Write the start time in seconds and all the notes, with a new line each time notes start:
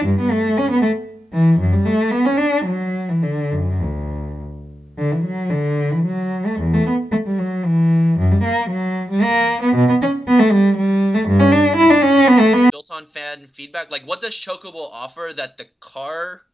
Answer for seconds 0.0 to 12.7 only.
0.05 G2
0.20 B3
0.32 A3
0.58 C#4
0.70 B3
0.82 A3
1.33 E3
1.59 F#2
1.73 G3
1.86 A3
2.11 B3
2.26 C#4
2.37 D4
2.66 F#3
3.09 E3
3.22 D3
3.52 F#2
3.82 D2
4.98 D3
5.12 E3
5.25 F#3
5.50 D3
5.92 E3
6.05 F#3
6.46 A3
6.60 E2
6.74 A3
6.87 B3
7.12 A3
7.27 G3
7.39 F#3
7.65 E3
8.18 F#2
8.32 G3
8.44 A#3
8.70 F#3
9.10 G3
9.23 A#3
9.62 B3
9.75 B2
9.89 B3
10.02 C#4
10.27 B3
10.39 A3
10.51 G3
10.78 G3
11.14 A3
11.28 G2
11.40 C#4
11.52 D4
11.76 E4
11.90 D4
12.02 C#4
12.27 B3
12.39 A3
12.53 B3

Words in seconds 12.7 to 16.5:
built on fan feedback. Like, what does Chocobo offer that the car?